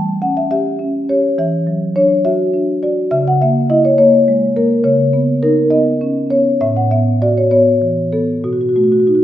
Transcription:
0.00 1.34 E3 soft
0.00 0.39 G3 soft
0.00 0.21 G5 medium
0.22 0.68 C#4 soft
0.22 0.36 F#5 medium
0.37 0.50 E5 medium
0.51 0.97 G4 soft
0.51 1.06 E5 medium
0.79 1.25 C#4 soft
1.09 1.38 G4 soft
1.09 1.36 C#5 medium
1.38 3.08 E3 medium
1.38 1.94 E5 medium
1.67 2.13 F#3 soft
1.96 2.42 D4 soft
1.96 2.24 C#5 medium
2.25 2.71 F#4 medium
2.25 2.81 E5 medium
2.54 3.00 D4 soft
2.83 3.12 F#4 soft
2.83 3.11 D5 medium
3.11 4.81 C#3 medium
3.11 3.26 E5 medium
3.28 3.41 F#5 medium
3.42 3.88 A#3 soft
3.42 3.69 E5 medium
3.70 4.16 E4 soft
3.70 3.84 D#5 medium
3.85 3.97 C#5 medium
3.98 4.45 A#3 medium
3.98 4.54 C#5 medium
4.28 4.74 G#3 medium
4.56 4.85 A#3 soft
4.56 4.84 A#4 medium
4.84 6.56 C#3 medium
4.84 5.40 C#5 medium
5.13 5.60 B3 soft
5.43 5.89 D#4 medium
5.43 5.70 A#4 medium
5.70 6.18 B3 medium
5.70 6.28 D#5 medium
6.01 6.49 C#4 soft
6.30 6.60 B3 soft
6.30 6.59 C#5 medium
6.61 8.41 A2 medium
6.61 6.76 E5 medium
6.76 6.91 F#5 medium
6.91 7.39 B3 soft
6.91 7.20 E5 medium
7.22 7.70 F#4 soft
7.22 7.36 D5 medium
7.37 7.50 C#5 medium
7.51 8.01 B3 soft
7.51 8.11 C#5 medium
7.82 8.32 E3 soft
8.13 8.45 B3 soft
8.13 8.43 A4 medium
8.44 9.24 B2 soft
8.44 8.53 F#4 medium
8.53 8.61 F#4 soft
8.61 8.69 F#4 soft
8.69 8.76 F#4 soft
8.76 9.24 A3 soft
8.76 8.84 F#4 soft
8.84 8.92 F#4 soft
8.92 9.00 F#4 soft
9.00 9.07 F#4 soft
9.07 9.24 D#4 soft
9.07 9.15 F#4 soft
9.15 9.24 F#4 soft

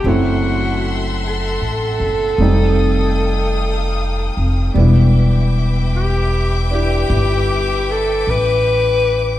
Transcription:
0.00 0.10 G4 medium
0.00 2.36 A4 medium
0.00 2.37 E5 medium
0.00 2.37 C6 medium
0.04 1.57 F#1 medium
0.04 2.40 F#3 soft
0.04 2.39 A3 soft
0.04 2.40 C4 soft
0.04 2.41 E4 soft
0.04 2.37 F#5 medium
0.09 1.07 F#4 medium
1.27 4.35 A4 medium
1.61 1.98 A1 soft
2.00 2.36 F#1 medium
2.37 4.32 F1 medium
2.37 4.72 G3 soft
2.37 4.75 A3 soft
2.37 4.71 A4 medium
2.37 4.71 F5 medium
2.37 4.71 G5 medium
2.37 4.70 D#6 medium
2.42 4.75 C4 soft
2.42 4.75 D#4 soft
4.37 4.72 F1 medium
4.73 7.05 E1 medium
4.73 9.38 G3 soft
4.73 9.38 B3 soft
4.73 9.38 B4 medium
4.73 9.38 E5 medium
4.73 9.38 G5 medium
4.73 9.38 D6 medium
4.77 6.69 D4 soft
4.77 6.71 E4 soft
5.96 6.70 G4 medium
6.70 9.38 D4 soft
6.70 9.38 E4 soft
6.75 7.93 G4 medium
7.10 8.22 G1 medium
7.91 8.32 A4 medium
8.27 9.38 A1 medium
8.27 9.38 B4 medium

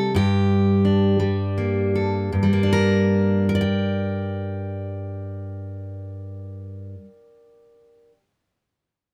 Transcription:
0.00 0.15 C3 medium
0.00 1.19 G3 medium
0.00 0.16 A#3 medium
0.00 0.11 D#4 medium
0.00 0.15 A4 medium
0.15 2.31 G2 medium
0.15 1.95 G4 medium
0.85 2.62 D4 soft
1.20 2.29 G3 medium
1.58 2.52 A#3 soft
1.95 2.29 A4 soft
2.32 6.94 G2 medium
2.43 7.05 G3 medium
2.53 3.49 A#3 medium
2.63 3.55 D4 medium
2.73 3.48 A#4 medium
3.49 8.11 A#4 medium
3.55 8.17 D5 medium
3.61 8.23 G5 medium

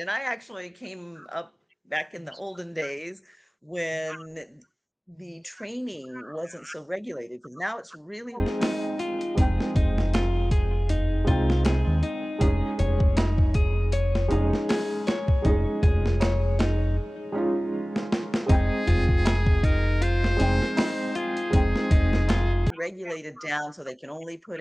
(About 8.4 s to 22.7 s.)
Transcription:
8.40 9.32 G#3 medium
8.40 9.33 C4 medium
8.40 9.34 D#4 medium
8.40 8.60 G#4 medium
8.40 9.35 G5 medium
8.47 snare soft
8.61 8.98 D#4 medium
8.61 snare loud
8.61 open hi-hat medium
8.61 tabla na medium
9.00 9.36 F4 loud
9.00 closed hi-hat medium
9.21 closed hi-hat soft
9.35 9.56 F1 medium
9.35 11.22 G#3 medium
9.35 11.23 C4 medium
9.35 11.24 D#4 medium
9.35 9.74 G#4 medium
9.35 kick loud
9.35 closed hi-hat medium
9.40 11.25 G5 medium
9.60 snare soft
9.75 11.24 F1 medium
9.75 10.12 D#4 medium
9.75 kick loud
9.75 closed hi-hat medium
9.75 tabla ge medium
9.98 snare soft
10.13 10.50 F4 medium
10.13 snare loud
10.13 closed hi-hat medium
10.13 tabla na medium
10.51 10.88 G#4 medium
10.51 kick medium
10.51 closed hi-hat medium
10.89 11.26 D#4 medium
10.89 closed hi-hat medium
10.89 tabla ge medium
11.24 11.83 C2 medium
11.24 12.36 G#3 medium
11.24 12.37 C4 medium
11.24 12.38 D#4 medium
11.24 11.64 F4 loud
11.24 kick medium
11.24 closed hi-hat medium
11.30 12.39 G5 medium
11.50 snare soft
11.65 12.02 G#4 medium
11.65 snare loud
11.65 closed hi-hat medium
11.65 tabla na medium
11.87 12.02 D#2 medium
12.03 12.40 D#4 medium
12.03 closed hi-hat medium
12.39 12.60 F1 medium
12.39 14.26 G#3 medium
12.39 14.27 C#4 medium
12.39 14.28 D#4 medium
12.39 12.78 G#4 medium
12.39 kick loud
12.39 closed hi-hat medium
12.44 14.29 G#4 medium
12.79 14.28 F1 loud
12.79 13.16 C#5 medium
12.79 closed hi-hat medium
12.79 tabla ge medium
13.00 kick loud
13.17 13.53 D#4 medium
13.17 snare loud
13.17 closed hi-hat medium
13.17 tabla na medium
13.38 kick medium
13.54 13.92 G#4 loud
13.54 kick medium
13.54 closed hi-hat medium
13.92 14.30 C#5 medium
13.92 closed hi-hat medium
14.15 snare soft
14.28 14.50 F1 loud
14.28 15.40 G#3 medium
14.28 15.41 C#4 medium
14.28 14.68 D#4 medium
14.28 15.42 D#4 medium
14.28 closed hi-hat medium
14.34 15.42 G#4 medium
14.53 snare soft
14.69 15.06 G#4 loud
14.69 snare loud
14.69 open hi-hat medium
14.69 tabla na medium
15.07 15.44 C#5 medium
15.07 snare medium
15.07 closed hi-hat medium
15.28 kick medium
15.42 15.64 F1 medium
15.42 17.30 G#3 medium
15.42 17.30 C#4 medium
15.42 15.82 D#4 medium
15.42 17.31 D#4 medium
15.42 kick medium
15.42 closed hi-hat medium
15.48 17.32 G#4 medium
15.83 16.97 F1 medium
15.83 16.19 G#4 medium
15.83 kick loud
15.83 closed hi-hat medium
15.83 tabla ge medium
16.06 snare soft
16.21 16.57 C#5 medium
16.21 snare loud
16.21 closed hi-hat medium
16.21 tabla na medium
16.59 16.95 D#4 medium
16.59 snare loud
16.59 closed hi-hat medium
17.33 18.44 G#3 medium
17.33 18.45 C#4 medium
17.33 18.46 D#4 medium
17.38 18.46 F4 medium
17.96 snare medium
18.12 snare medium
18.34 snare medium
18.46 18.68 F1 loud
18.46 20.34 G#3 medium
18.46 20.34 C4 medium
18.46 18.86 D#4 medium
18.46 20.35 D#4 medium
18.46 kick loud
18.46 closed hi-hat medium
18.51 19.66 G#4 loud
18.51 20.36 G5 medium
18.87 20.36 F1 medium
18.87 19.23 F4 loud
18.87 closed hi-hat medium
18.87 tabla ge medium
19.09 kick loud
19.25 19.61 G#4 medium
19.25 snare loud
19.25 closed hi-hat medium
19.25 tabla na medium
19.47 kick medium
19.63 19.99 D#4 medium
19.63 20.04 A#4 loud
19.63 kick loud
19.63 closed hi-hat medium
20.01 20.37 F4 loud
20.01 21.16 C5 loud
20.01 closed hi-hat medium
20.24 snare soft
20.36 20.58 F1 loud
20.36 21.48 G#3 medium
20.36 21.49 C4 medium
20.36 21.49 D#4 medium
20.36 20.75 G#4 medium
20.36 closed hi-hat medium
20.42 21.50 G5 medium
20.62 snare soft
20.77 21.13 D#4 medium
20.77 snare loud
20.77 open hi-hat medium
20.77 tabla na medium
21.15 21.51 F4 loud
21.15 22.70 G#4 medium
21.15 closed hi-hat medium
21.36 closed hi-hat soft
21.50 21.72 F1 medium
21.50 22.70 G#3 medium
21.50 22.70 C4 medium
21.50 22.70 D#4 medium
21.50 21.89 G#4 medium
21.50 kick loud
21.50 closed hi-hat medium
21.56 22.70 G5 medium
21.75 snare soft
21.91 22.70 F1 medium
21.91 22.27 D#4 medium
21.91 kick loud
21.91 closed hi-hat medium
21.91 tabla ge medium
22.13 snare soft
22.28 22.65 F4 loud
22.28 snare loud
22.28 closed hi-hat medium
22.28 tabla na medium
22.66 22.70 G#4 medium
22.66 kick medium
22.66 closed hi-hat medium

